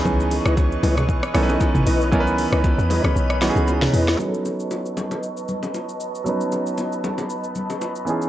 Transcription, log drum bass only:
X:1
M:4/4
L:1/16
Q:"Swing 16ths" 1/4=116
K:Bmix
V:1 name="Log drum bass" clef=bass
C,,3 C,,3 C,,3 z B,,,2 z G,,, B,,,2 | C,,3 C,,2 E,,2 C,, B,,,3 C,,3 E,,2 | z16 | z16 |]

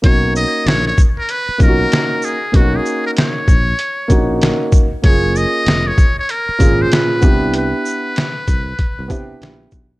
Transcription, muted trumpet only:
X:1
M:4/4
L:1/16
Q:"Swing 16ths" 1/4=96
K:Blyd
V:1 name="Muted trumpet"
c2 d2 c c2 A B2 A4 G2 | F G2 A c8 z4 | c2 d3 c2 c A3 =c B4 | B12- B2 z2 |]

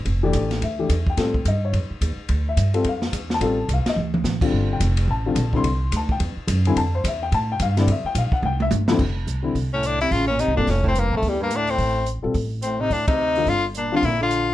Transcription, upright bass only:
X:1
M:4/4
L:1/8
Q:"Swing" 1/4=215
K:F
V:1 name="Upright bass" clef=bass
F,,,2 A,,,2 D,,2 E,,2 | A,,2 G,,2 F,, z _E,, z | D,,2 G,,2 F,,2 E,,2 | A,,,2 C,, z D,,2 A,,,2 |
G,,,2 F,,,2 A,,,2 B,,,2 | C,,2 D,,2 E,, z _G,,2 | F,,2 E,,2 A,,2 G,,2 | F,, z B,,, z C,,2 G,,,2 |
F,,,2 C,,2 C,,4 | A,,,2- (3A,,, C,, G,,, F,,,3 A,, | D,,4 A,,,3 B,,, | A,,,4 D,,4 |
G,,,4 B,,,4 |]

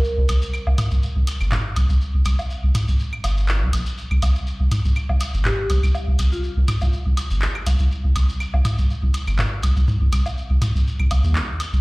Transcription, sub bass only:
X:1
M:4/4
L:1/16
Q:"Swing 16ths" 1/4=122
K:Cm
V:1 name="Sub bass" clef=bass
z C,, C,, z2 C,, z C,, z C,, z G,,, z2 C,, C,, | z C,, C,, z2 C,, z C,, z2 G,,,3 C,, B,,, z | z C,, C,, z2 C,, z C,, z C,, z G,,, z2 C,, C,, | z C,, C,, z2 C,, z C,, z C,, z G,,, z2 C,, C,, |
z C,, C,, z2 C,, z C,, z C,, z G,,, z2 C,, C,, | z C,, C,, z2 C,, z C,, z C,, C,, E,, z3 C,, |]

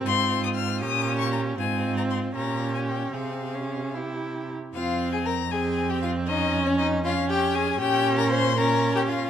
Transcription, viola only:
X:1
M:6/8
L:1/16
Q:3/8=78
K:Fm
V:1 name="Viola"
C6 D6 | C6 D6 | C3 D3 =E4 z2 | C6 C6 |
D6 D6 | D6 D6 |]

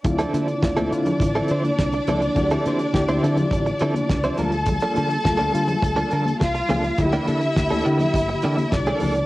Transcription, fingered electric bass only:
X:1
M:4/4
L:1/16
Q:1/4=104
K:Dm
V:1 name="Fingered electric bass" clef=bass
D,,2 D,2 D,, D,, D,2 A,,,2 D,2 C,,2 ^C,,2 | D,,2 D,2 D,, D,, D,2 A,,,2 D,2 ^C,,2 D,,2- | D,,2 D,2 D,, D,, D,2 D,,2 D,2 C,,2 ^C,,2 | D,,2 D,2 D,, D,, D,2 G,,,2 D,2 C,,2 ^C,,2 |]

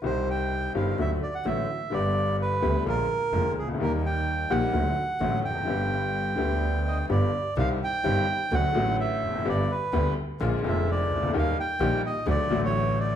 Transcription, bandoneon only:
X:1
M:4/4
L:1/16
Q:1/4=128
K:Gphr
V:1 name="Bandoneon"
c2 g4 f2 =e2 d ^f e4 | d4 =B4 _B6 A2 | B2 g4 ^f8 g2- | g8- g2 e2 d4 |
f2 g6 ^f4 =e4 | d2 =B4 z4 =e2 d4 | f2 g4 e2 d3 _d3 =d2 |]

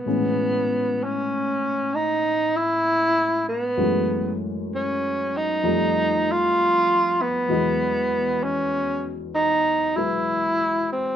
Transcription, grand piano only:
X:1
M:4/4
L:1/8
Q:"Swing" 1/4=65
K:Alyd
V:1 name="Grand piano" clef=bass
[A,,E,G,B,C]8 | [F,,E,G,A,F]4 [=F,,=F,=G,A,_E]4 | [E,,E,F,G,d]4- [E,,E,F,G,d] [F,G,EB]3 |]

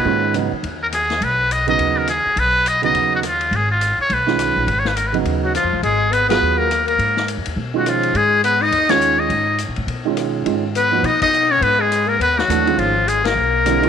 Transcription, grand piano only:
X:1
M:4/4
L:1/8
Q:"Swing" 1/4=207
K:G#dor
V:1 name="Grand piano"
[D,G,A,CDEF]2 [C,F,B,D] z4 z | z3 [C,F,B,D]3 z2 | z3 [C,F,B,D]3 z2 | z4 z [D,G,CE]3 |
z3 [C,F,B,D]3 z2 | z3 [F,B,EG]3 z2 | z4 z [D,G,CE]3 | z4 z [D,G,CE]3 |
z4 z [D,G,CE]3 | [D,G,CE] z2 [E,A,DF] z4 | z6 [=E,=A,=DF] [^D,G,C^E]- | [D,G,CE] z4 z [=D,=G,^B,=E] [^D,^G,C^E] |]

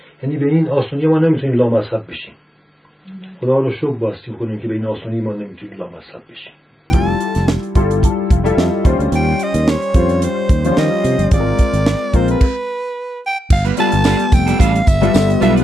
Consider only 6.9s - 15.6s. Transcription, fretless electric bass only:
X:1
M:4/4
L:1/16
Q:"Swing 16ths" 1/4=110
K:Gmix
V:1 name="Fretless electric bass" clef=bass
F,,,2 z F,,,2 z G,,,3 z F,,,2 F,, z _E,, D,, | _E,,2 z E,,2 z F,,3 z E,,2 _E, z C, G,,, | _A,,,2 z A,,,2 z _B,,,2 z8 | G,,,2 z G,,,2 z F,,,2 A,,,2 G,,,2 G,,,2 B,,,2 |]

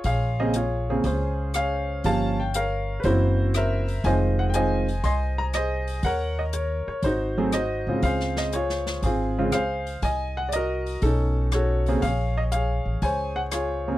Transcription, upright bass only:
X:1
M:4/4
L:1/8
Q:"Swing" 1/4=120
K:Bbm
V:1 name="Upright bass" clef=bass
B,,,4 D,,4 | =G,,,4 _G,,,4 | F,,,4 C,,4 | E,,3 z A,,,3 A,, |
D,,4 A,,,2 D,,2 | C,,4 =B,,,4 | B,,,3 =A,,, D,,4 |]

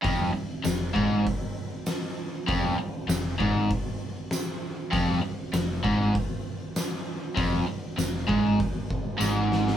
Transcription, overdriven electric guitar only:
X:1
M:4/4
L:1/8
Q:1/4=98
K:Fm
V:1 name="Overdriven electric guitar" clef=bass
F,, z F,, A,, z4 | F,, z F,, A,, z4 | F,, z F,, A,, z4 | F,, z F,, A,, z2 A,,2 |]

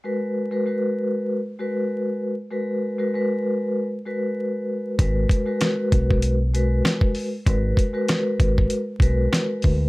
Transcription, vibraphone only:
X:1
M:4/4
L:1/16
Q:"Swing 16ths" 1/4=97
K:G#m
V:1 name="Vibraphone"
[G,FAB]3 [G,FAB] [G,FAB]4- [G,FAB] z [G,FAB]4- [G,FAB] z | [G,FAB]3 [G,FAB] [G,FAB]4- [G,FAB] z [G,FAB]6 | [G,FAB]3 [G,FAB] [G,FAB]4- [G,FAB] z [G,FAB]4- [G,FAB] z | [G,FAB]3 [G,FAB] [G,FAB]4- [G,FAB] z [G,FAB]6 |]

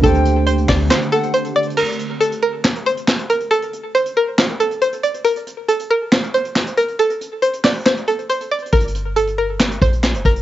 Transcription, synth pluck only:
X:1
M:4/4
L:1/8
Q:1/4=138
K:Gm
V:1 name="Synth pluck"
A2 c d c A c d | B2 A B z c2 B | A2 c B2 A c d | B2 A B z c2 B |
A2 c d c A c d | B2 A B z c2 B |]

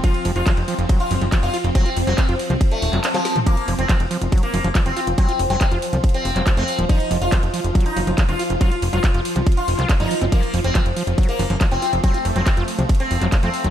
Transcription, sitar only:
X:1
M:4/4
L:1/16
Q:1/4=140
K:F
V:1 name="Sitar"
F2 z F2 z4 F3 z F2 z | C2 z C2 z4 A,3 z F,2 z | B,2 z C2 z4 B,3 z C2 z | C2 z C2 z4 C3 z C2 z |
_E2 z F2 z4 E3 z F2 z | F2 z F2 z4 F3 z _E2 z | B,2 z C2 z4 B,3 z C2 z | C2 z C2 z4 C3 z C2 z |]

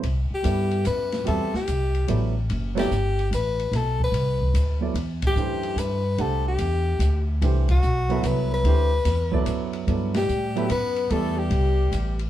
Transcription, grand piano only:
X:1
M:3/4
L:1/8
Q:"Swing" 1/4=146
K:Clyd
V:1 name="Grand piano"
z2 [G,B,EAd]3 z | [G,CFBe] z3 [F,B,EAd] z | z [F,B,EAd] z4 | z4 z [F,B,EAd] |
z2 [E,A,DGc]3 z | [A,DGcf]4- [A,DGcf] z | [E,A,DGc] z2 [F,B,EAB]3 | [E,A,DGc] z2 [F,B,EAd]3 |
[F,B,EAd] z2 [F,B,EAB] z2 | [G,B,EAd]4- [G,B,EAd] z |]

